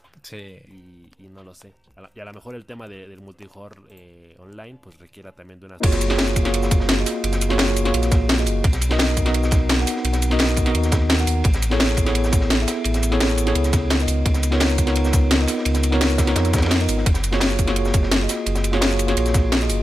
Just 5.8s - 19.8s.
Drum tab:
CC |x-------------------------------|--------------------------------|--------------------------------|--------------------------------|
RD |x---x---x---x---x---x---x---x---|x---x---x---x---x---x---x---x---|x---x---x---x---x---x---x---x---|x---x---x---x---x---x---x---x---|
HH |x-x-x---x---x-x-x---x---x---o---|x-x-x---x---x-x-x-x-x---x---o---|x-x-x---x---x-x-x---x---x---o---|x-x-x---x---x-x-x-x-x---x---o---|
SH |--x-x-----x-x-----x-x-------x---|--x-x-----x-x-----x-x-----x-x---|--x-x-----x-x-----x-x-------x---|--x-x-----x-x-----x-x-----x-x---|
SD |--o---o-o-----o---o---o-o---o---|--o---o-o-----o---o-o---o-------|--o---o-o-----o---o-o---o-o-o-o-|--o---o-o-----o---o-o---o-------|
BD |o-----------o-------o-----------|--------------------o-----------|o-----------o-------o-----------|------------o-------o-----------|

CC |--------------------------------|--------------------------------|--------------------------------|--------------------------------|
RD |x---x---x---x---x---x---x---x---|x---x---x---x---x---x---x---x---|x---x---x---x---x---x---x---x---|x---x---x---x---x---xxxxx---x---|
HH |x-x-x---x---x-x-x---x---x---o---|x-x-x---x---x-x-x-x-x---x---o---|x-x-x---x---x-x-x---x---x---o---|x-x-x---x---x-x-x-x-x-x-x---o---|
SH |--x-x-----x-x-----x-x-------x---|--x-x-----x-x-----x-x-----x-x---|--x-x-----x-x-----x-x-------x---|--x-x-----x-x-----x-x-----x-x---|
SD |--o---o-o-----o---o---o-o---o---|--o---o-o-----o---o-o---o-------|--o---o-o-----o---o-o---o-o-o-o-|--o---o-o---o-o-o-o-ooooo-----o-|
BD |o-----------o-------o-----------|--------------------o-----------|o-----------o-------o-----------|------------o-------o-----------|

CC |--------------------------------|--------------------------------|
RD |x---x---x---x---x---x---x---x---|x---x---x---x---x---x---x---x---|
HH |x-x-x---x---x-x-x---x---x---o---|x-x-x---x---x-x-x-x-x---x---o---|
SH |--x-x-----x-x-----x-x-------x---|--x-x-----x-x-----x-x-----x-x---|
SD |--o---o-o-----o---o---o-o---o---|--o---o-o-----o---o-o---o-------|
BD |o-----------o-------o-----------|--------------------o-----------|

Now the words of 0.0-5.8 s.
Sí. Y, no lo sé. Y a lo mejor el tema del multijugador eh, online pues requiera también de una